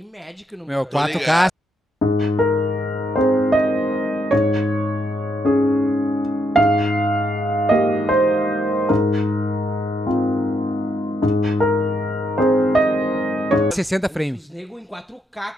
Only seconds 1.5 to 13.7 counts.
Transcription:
2.01 G#2
2.39 A#4
3.16 C4 G#4 C5
3.52 D#5
4.31 G#2 C#5
5.45 C#4 G#4
6.56 G#2 F5
7.69 A#3 G4 D#5
8.09 C5
8.89 G#2 A#4
10.06 C4 F4
11.22 G#2
11.60 A#4
12.38 C4 G#4 C5
12.75 D#5
13.51 G#2 C#5

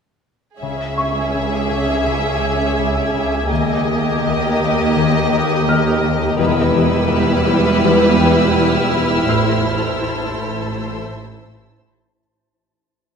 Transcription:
0.60 C#2 C#3 C#4 G#4 E5 G#5 G#6
0.98 C#4 C#6
1.34 C#3 D6
1.71 C#3
2.06 C#3
2.42 C#3
2.78 C#3
3.14 C#3
3.48 D#2 D#3 A#3 G4 A#4 D#5
3.87 D#4
4.23 D#3
4.60 D#3
4.95 D#3
5.31 D#3
5.67 D#3 F6
6.03 D#3
6.38 E1 E2 G3 E4 B4 E6
6.75 E3
7.12 E2 F6
7.49 E2
7.84 E2
8.19 E2 G5
8.57 E2
8.93 E2
9.28 A1 A2 A3 E4 C5 A5 E6
9.65 A3
10.01 A2
10.38 A2
10.62 E6
10.73 A2
11.09 A2
11.45 A2
11.82 A2

